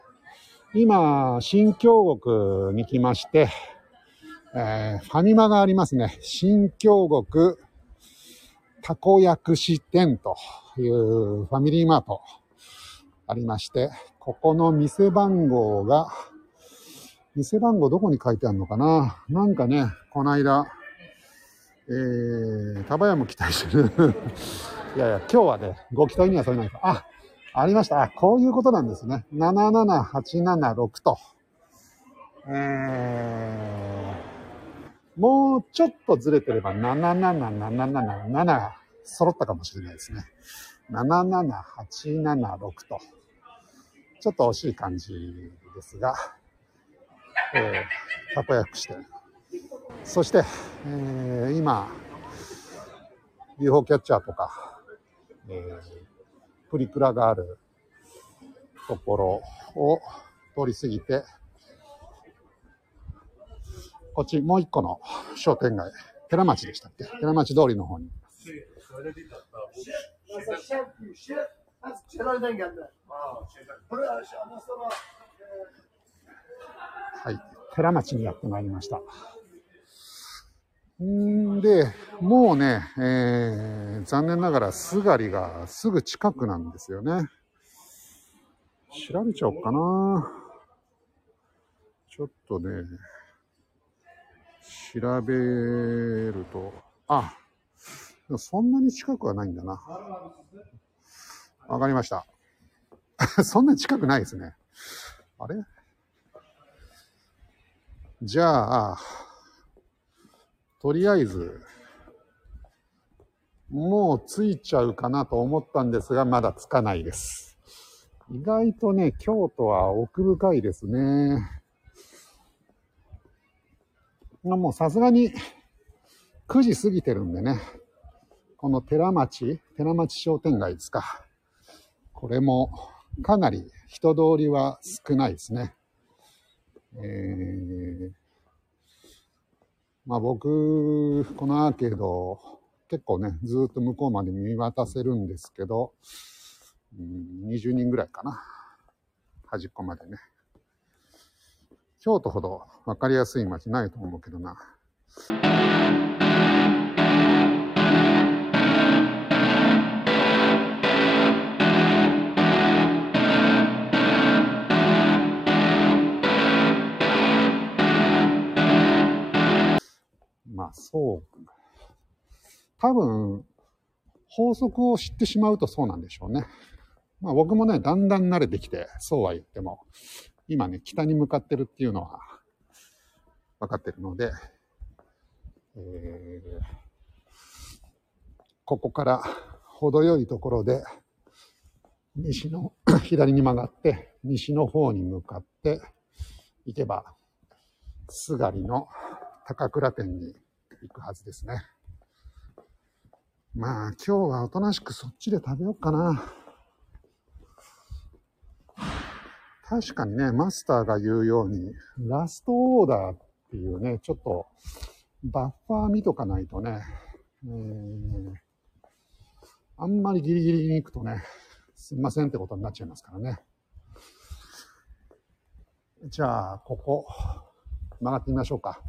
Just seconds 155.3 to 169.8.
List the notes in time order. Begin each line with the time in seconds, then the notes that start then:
155.44 E3 G#3 D4 F#4
155.57 E3 G#3 D4 F#4
156.21 E3 G#3 D4 F#4
156.34 E3 G#3 D4 F#4
156.98 E3 G#3 D4 F#4
157.11 E3 G#3 D4 F#4
157.77 E3 G#3 D4 F#4
157.89 E3 G#3 D4 F#4
158.54 B2 A3 C#4 D#4
158.67 B2 A3 C#4 D#4
159.31 B2 A3 C#4 D#4
159.43 B2 A3 C#4 D#4
160.07 A3 C#4 G4 B4
160.20 A3 C#4 G4 B4
160.84 A3 C#4 G4 B4
160.96 A3 C#4 G4 B4
161.60 E3 G#3 D4 F#4
161.74 E3 G#3 D4 F#4
162.37 E3 G#3 D4 F#4
162.51 E3 G#3 D4 F#4
163.15 B2 A3 C#4 D#4
163.29 B2 A3 C#4 D#4
163.93 B2 A3 C#4 D#4
164.06 B2 A3 C#4 D#4
164.70 E3 G#3 D4 F#4
164.84 E3 G#3 D4 F#4
165.47 E3 G#3 D4 F#4
165.60 E3 G#3 D4 F#4
166.24 A3 C#4 G4 B4
166.37 A3 C#4 G4 B4
167.01 A3 C#4 G4 B4
167.14 A3 C#4 G4 B4
167.79 E3 G#3 D4 F#4
167.92 E3 G#3 D4 F#4
168.57 E3 G#3 D4 F#4
168.69 E3 G#3 D4 F#4
169.34 E3 G#3 D4 F#4
169.47 E3 G#3 D4 F#4